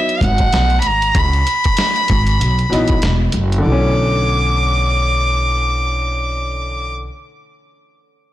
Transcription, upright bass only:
0.21 G#1
0.53 B1
0.84 G#1
1.15 C#2
2.10 G#1
2.40 B1
2.71 A#1
3.03 E1
3.34 F#1
3.66 B1

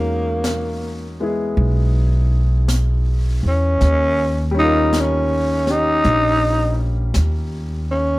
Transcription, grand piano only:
Already playing: G#3 C#4 D#4 F#4 A#4
1.20 G#3 B3 E4 G#4
4.51 G3 C#4
4.57 D#4 F4
4.62 A#4
5.67 C#4 G4

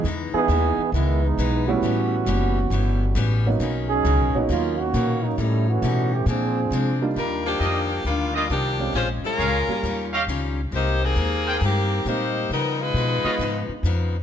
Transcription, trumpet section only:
7.59 F4 G4 D5 D#5
8.34 F4 G4 D5 D#5
9.38 G#4 A#4 C#5 F5
10.12 G4 C#5 D#5 F5
11.46 G#4 A#4 C5 G5
13.24 F4 B4 C#5 D#5

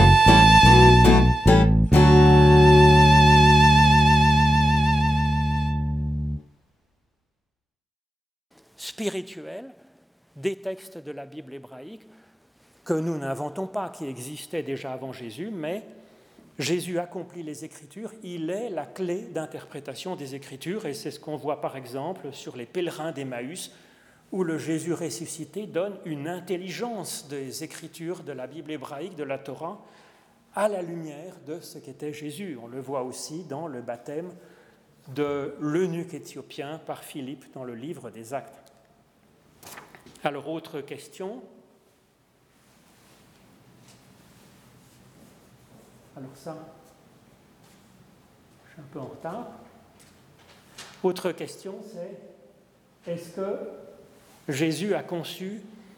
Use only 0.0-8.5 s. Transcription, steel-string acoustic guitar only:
0.27 E3 G3 C#4 E4 A4
0.65 B2 E3 A3 E4 F#4
1.04 B2 E3 A3 E4 F#4
1.47 E3 G3 C#4 E4 A4
1.93 D3 F#3 A3 C#4 F#4

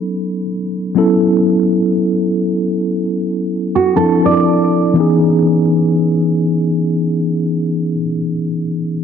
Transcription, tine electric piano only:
Already playing: F#3 B3 C#4 D#4 A4
0.95 F#3 B3 C#4 E4 A4
3.96 F3 C4 D4 E4 A4
4.93 E3 B3 C#4
4.98 D#4 G#4

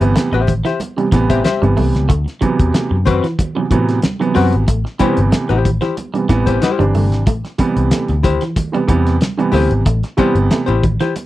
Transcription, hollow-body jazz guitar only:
0.33 G4 C5 E5
0.65 G4 C5 E5
1.30 G4 C5 E5
1.44 G4 C5 E5
3.05 C4 F#4 B4
4.35 C4 F#4 B4
5.00 E4 G4 C5
5.49 E4 G4 C5
5.81 E4 G4 C5
6.46 E4 G4 C5
6.62 E4 G4 C5
8.23 E4 G4 C5
9.52 E4 G4 C5
10.17 E4 G4 C5
10.66 E4 G4 C5
11.00 E4 G4 C5

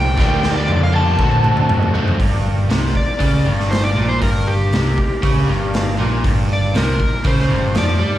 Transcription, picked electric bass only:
Already playing: C2
0.17 D2
0.69 F2
1.19 D2
1.70 F#2
2.20 G1
2.69 C2
2.95 muted picked electric bass stroke
3.20 C#2
3.46 G1
3.96 A#1
4.22 G1
4.72 C2
4.97 muted picked electric bass stroke
5.23 C#2
5.49 G1
6.00 A#1
6.25 G1
6.75 C2
7.00 muted picked electric bass stroke
7.25 C#2
7.50 G1
7.75 F2
8.02 G2

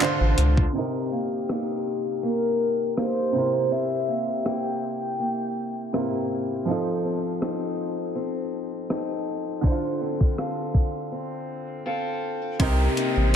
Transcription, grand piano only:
0.00 D3 D4 F4 C5
0.73 C3 C4 D#4
0.78 A#4
3.32 C3 C4 E4
3.38 A#4
5.93 C3 C4 E4 A#4
6.65 F3 C4 D#4
6.71 A4
9.61 D3 D4 E4
9.67 C5
9.72 F4
12.59 C3 C4 D#4 A#4

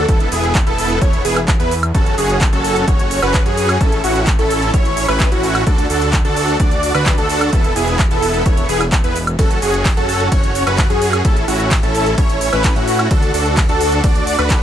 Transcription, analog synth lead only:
0.08 A4
0.32 G#4
0.67 A4
1.02 C#5
1.25 G#4
1.60 B4
1.95 A4
2.18 G#4
2.53 A4
2.87 C#5
3.22 B4
3.46 G#4
3.81 A4
4.04 F#4
4.39 A4
4.74 C#5
5.08 B4
5.32 F#4
5.66 A4
5.90 A4
6.25 A4
6.60 D5
6.94 B4
7.18 A4
7.53 A4
7.76 G#4
8.11 A4
8.46 C#5
8.69 G#4
9.04 B4
9.39 A4
9.62 G#4
9.97 A4
10.32 C#5
10.66 B4
10.90 G#4
11.25 A4
11.48 F#4
11.83 A4
12.18 C#5
12.53 B4
12.76 F#4
13.11 A4
13.34 A4
13.69 A4
14.04 D5
14.39 B4

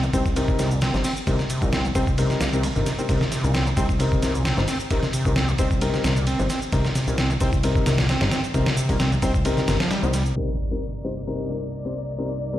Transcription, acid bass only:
0.03 C3
0.13 C4
0.36 C3
0.48 C3
0.59 C3
0.71 A#2
0.82 C4
0.94 C3
1.04 C4
1.27 C3
1.39 C3
1.50 C3
1.62 A#2
1.73 C4
1.85 C3
1.95 C4
2.18 C3
2.30 C3
2.41 A#3
2.53 C3
2.64 C4
2.76 C3
2.86 C3
2.98 C4
3.09 C3
3.21 C3
3.31 C3
3.43 A#2
3.54 C4
3.66 C3
3.77 C4
3.99 C3
4.11 C3
4.22 C3
4.34 A#2
4.45 C4
4.57 C3
4.68 C4
4.91 C3
5.03 C3
5.13 C3
5.26 A#2
5.36 C4
5.48 C3
5.59 C4
5.82 C3
5.94 C3
6.05 C3
6.17 A#2
6.27 C4
6.39 C3
6.50 C4
6.73 C3
6.85 C3
6.95 C3
7.08 A#2
7.18 C4
7.30 C3
7.41 C4
7.64 C3
7.76 C3
7.87 C3
7.98 A#2
8.09 C4
8.21 C3
8.31 C4
8.54 C3
8.66 C3
8.77 C3
8.89 A#2
8.99 C4
9.12 C3
9.22 C4
9.45 C3
9.57 C3
9.68 C3
9.80 F3
9.90 G3
10.02 C4
10.13 G3

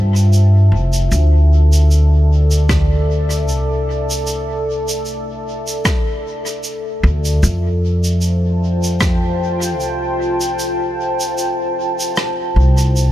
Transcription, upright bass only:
Already playing: G2
0.72 F1
1.12 D2
3.48 C2
7.03 D2
7.43 F2
9.80 C2
12.56 C2

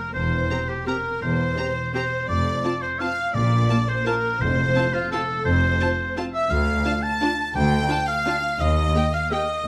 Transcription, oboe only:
Already playing: A#4
0.14 C5
0.69 G4
0.87 A#4
1.22 C5
1.94 C5
2.29 D5
2.82 C5
3.00 F5
3.34 D5
3.89 C5
4.07 A#4
4.41 C5
4.94 F4
5.11 A4
5.45 C5
6.34 E5
6.50 F5
7.03 A5
7.55 G5
8.08 F5
8.60 D#5
9.14 F5
9.32 D#5

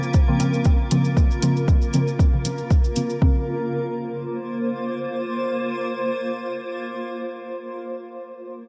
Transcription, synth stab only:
Already playing: C#3 F3 A#3 C4
0.28 C#3 F3 A#3 C4
0.40 C#3 F3 A#3 C4
0.91 C#3 F3 A#3 C4
1.42 C#3 F3 A#3 C4
1.93 C#3 F3 A#3 C4
2.33 C#3 F3 A#3 C4
2.45 C#3 F3 A#3 C4
2.96 C#3 F3 A#3 C4
3.22 C#3 F3 A#3 C4

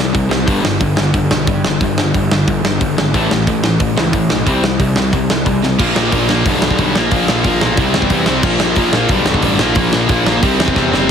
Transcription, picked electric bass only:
0.00 C2
0.15 C2
0.32 C2
0.48 G1
0.65 G1
0.81 G1
0.97 G1
1.14 G1
1.31 B1
1.47 G2
1.64 G1
1.81 G1
2.14 G1
2.31 G1
2.47 G1
2.63 G1
2.81 G1
2.98 G#1
3.14 A1
3.31 A1
3.47 A1
3.64 A1
3.80 A1
3.97 C#2
4.13 A2
4.30 B1
4.47 C2
4.79 C2
4.96 C2
5.13 C2
5.29 C2
5.46 C2
5.63 C2
5.79 A#1
5.95 A#1
6.12 A#1
6.29 A#1
6.45 B1
6.61 B1
6.78 B1
6.96 A#1
7.11 A#1
7.29 A#1
7.44 A#1
7.61 B1
7.77 C2
7.94 E2
8.10 E2
8.26 C2
8.43 A#1
8.59 A#1
8.77 A#1
8.92 A#1
9.09 B1
9.25 B1
9.43 A1
9.59 A#1
9.76 A#1
9.92 A#1
10.10 A#1
10.25 A#1
10.43 C2
10.59 E2
10.76 E2
10.92 F#1

